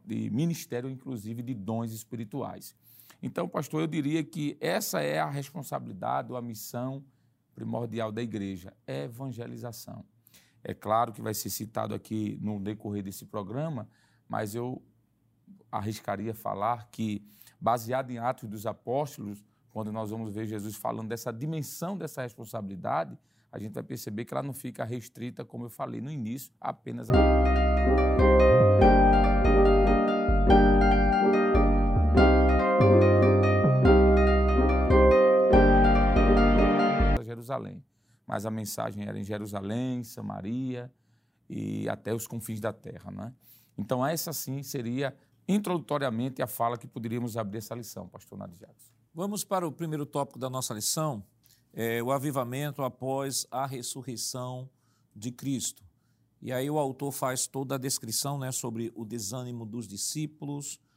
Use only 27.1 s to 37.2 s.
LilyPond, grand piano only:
\new Staff \with { instrumentName = "Grand piano" } { \time 4/4 \key g \minor \tempo 4 = 143 <g c' ees' g'>4~ <g c' ees' g'>16 r8 <g c' ees' g'>8 r16 <g c' ees' g'>4 r8 | <g bes d' g'>4 r8 <g bes d' g'>16 <g bes d' g'>8 r16 <g bes d' g'>4 r8 | <g bes d' g'>4~ <g bes d' g'>16 r8 <g bes d' g'>8 r16 <g bes d' g'>4 r8 | <g c' ees' g'>4 r8 <g c' ees' g'>16 <g c' ees' f'>8 r16 <g c' ees' g'>4 r8 |
<g c' ees' g'>4~ <g c' ees' g'>16 r8 <g c' ees' g'>8 r16 <g c' ees' g'>4 r8 | <g bes d' g'>4 r8 <g bes d' g'>16 <g bes d' g'>8 r16 <g bes d' g'>4 r8 | }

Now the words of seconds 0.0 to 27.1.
de ministério, inclusive de dons espirituais. Então, pastor, eu diria que essa é a responsabilidade ou a missão primordial da igreja, é evangelização. É claro que vai ser citado aqui no decorrer desse programa, mas eu arriscaria falar que, baseado em Atos dos Apóstolos, quando nós vamos ver Jesus falando dessa dimensão dessa responsabilidade, a gente vai perceber que ela não fica restrita, como eu falei no início, apenas